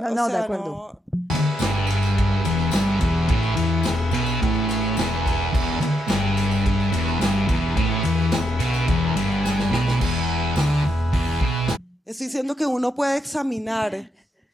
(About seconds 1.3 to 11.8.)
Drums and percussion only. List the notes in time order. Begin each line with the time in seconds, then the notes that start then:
1.31 ride, tambourine
1.59 snare, ride, tambourine
1.87 ride, tambourine
2.03 tambourine
2.18 kick, ride
2.45 ride, tambourine
2.58 tambourine
2.71 snare, ride, tambourine
3.00 kick, ride, tambourine
3.29 kick, ride
3.43 tambourine
3.57 ride, tambourine
3.83 snare, ride, tambourine
4.11 ride, tambourine
4.26 tambourine
4.42 kick, ride
4.54 tambourine
4.69 ride, tambourine
4.83 tambourine
4.97 snare, ride, tambourine
5.26 kick, ride, tambourine
5.54 kick, crash
5.67 tambourine
5.81 ride, tambourine
6.08 snare, ride, tambourine
6.37 ride, tambourine
6.51 tambourine
6.66 kick, ride
6.80 tambourine
6.93 ride, tambourine
7.08 tambourine
7.21 snare, ride, tambourine
7.49 kick, ride, tambourine
7.77 kick, ride
8.03 ride, tambourine
8.18 tambourine
8.32 snare, ride, tambourine
8.60 ride, tambourine
8.74 tambourine
8.88 kick, ride, tambourine
9.17 ride, tambourine
9.32 tambourine
9.45 snare, tambourine
9.59 snare, tambourine
9.73 snare, tambourine
9.88 snare
10.01 kick, crash
10.56 snare, open hi-hat, tambourine
11.13 kick, open hi-hat
11.41 kick
11.68 snare, open hi-hat, tambourine